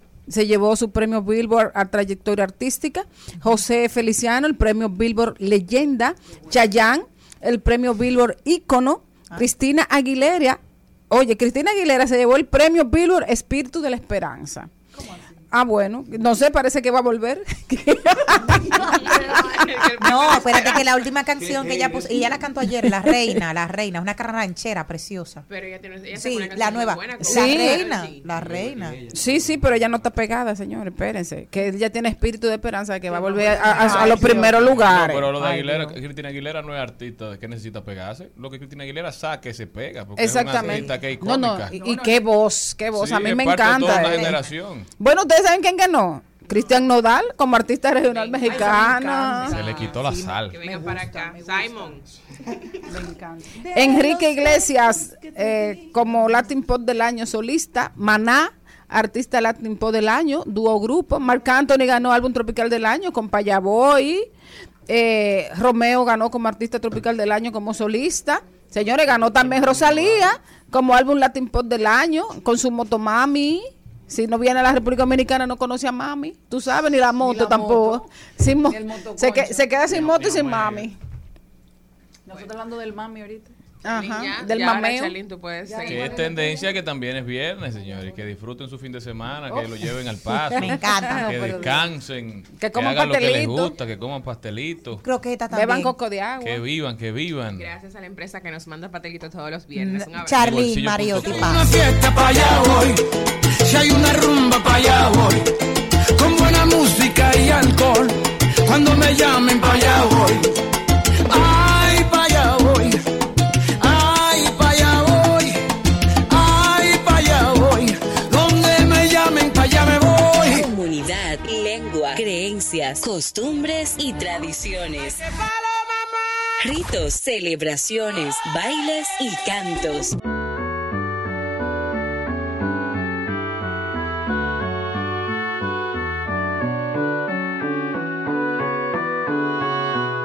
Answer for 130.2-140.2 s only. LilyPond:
<<
  \new Staff \with { instrumentName = "Oboe" } { \time 6/8 \key d \major \tempo 4. = 60 b'8 cis''8 d''8 a'8 b'8 a'8 | cis''8 b'8 a'8 g'8 fis'8 e'8 | b'8 cis''8 d''8 a'8 b'8 a'8 | d''8 cis''8 b'8 a'8 g'8 fis'8 |
\key b \dorian b'8 cis''8 d''8 b'8 cis''8 b'8 | }
  \new Staff \with { instrumentName = "Violin" } { \time 6/8 \key d \major r4. d'4. | cis'4. e'4. | fis'2. | d'4. cis'4. |
\key b \dorian b4. fis'4. | }
  \new Staff \with { instrumentName = "Pipe organ" } { \time 6/8 \key d \major <a fis' a'>2. | <a g' a'>2. | <a fis' a'>2. | <a fis'>2. |
\key b \dorian <b fis'>4. <b e' gis'>4. | }
  \new Staff \with { instrumentName = "Pipe organ" } { \clef bass \time 6/8 \key d \major d,8 e,8 g,8 fis,8 e,8 d,8 | e,8 g,8 fis,8 g,8 fis,8 e,8 | d,8 fis,8 g,8 a,8 g,8 e,8 | fis,8 b,8 d8 fis8 d8 e8 |
\key b \dorian d8 cis8 e8 d8 cis8 b,8 | }
  \new Staff \with { instrumentName = "Cello" } { \clef bass \time 6/8 \key d \major d,8 e,8 g,8 fis,8 e,8 d,8 | e,8 g,8 fis,8 g,8 fis,8 e,8 | d,8 fis,8 g,8 a,8 g,8 e,8 | fis,8 b,8 d8 fis8 d8 e8 |
\key b \dorian d8 cis8 e8 d8 cis8 b,8 | }
>>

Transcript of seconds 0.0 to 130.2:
se llevó su premio Billboard a trayectoria artística. José Feliciano, el premio Billboard Leyenda. Chayán, el premio Billboard Ícono. Cristina Aguilera. Oye, Cristina Aguilera se llevó el premio Billboard Espíritu de la Esperanza. Ah, bueno, no sé, parece que va a volver. No, espérate que la última canción que ella puso, y ella la cantó ayer, La Reina, La Reina, una ranchera preciosa. Pero ella tiene ella Sí, una la nueva. buena con La Sí. Reina, La Reina. Sí, sí, pero ella no está pegada, señores, espérense. Que ella tiene espíritu de esperanza de que va a volver a, a- a los primeros lugares. No, pero lo de Aguilera. Cristina Aguilera no es artista que necesita pegarse. Lo que Cristina Aguilera saque se pega. Porque es Exactamente. una artista que es no, no, icónica. y, y qué voz, qué voz. Sí, a mí es me parte de encanta. toda una eh. generación. Bueno, ¿ustedes saben quién ganó? Cristian Nodal como artista regional mexicano. Se le quitó la sal. Que venga para acá. Simon. Enrique Iglesias eh, como Latin Pop del año solista. Maná, artista Latin Pop del año, dúo grupo. Marc Anthony ganó álbum tropical del año con Payaboy. Eh, Romeo ganó como artista tropical del año como solista. Señores, ganó también Rosalía como álbum Latin Pop del año con su Motomami. Si no viene a la República Dominicana no conoce a mami. Tú sabes, ni la moto la tampoco. moto. Sin mo- se, que- se queda sin moto y sin mami. Nosotros hablando del mami ahorita. Ajá, Ya, del ya, mameo. Chalín, tú puedes seguir. Que es tendencia que también es viernes, señores. Que disfruten su fin de semana, que lo lleven al paso. Me encanta. Que descansen. Que coman hagan lo que les pastelito. gusta, que coman pastelitos. Croqueta también. Beban coco de agua. Que vivan, que vivan. Gracias a la empresa que nos manda patelitos todos los viernes. Un abrazo. Mariotti, punto pa. com. una fiesta para allá voy. Si hay una rumba para allá voy. Con buena música y alcohol. Cuando me llamen para allá voy. Comunidad, lengua, creencias, costumbres y tradiciones. Ritos, celebraciones, bailes y cantos.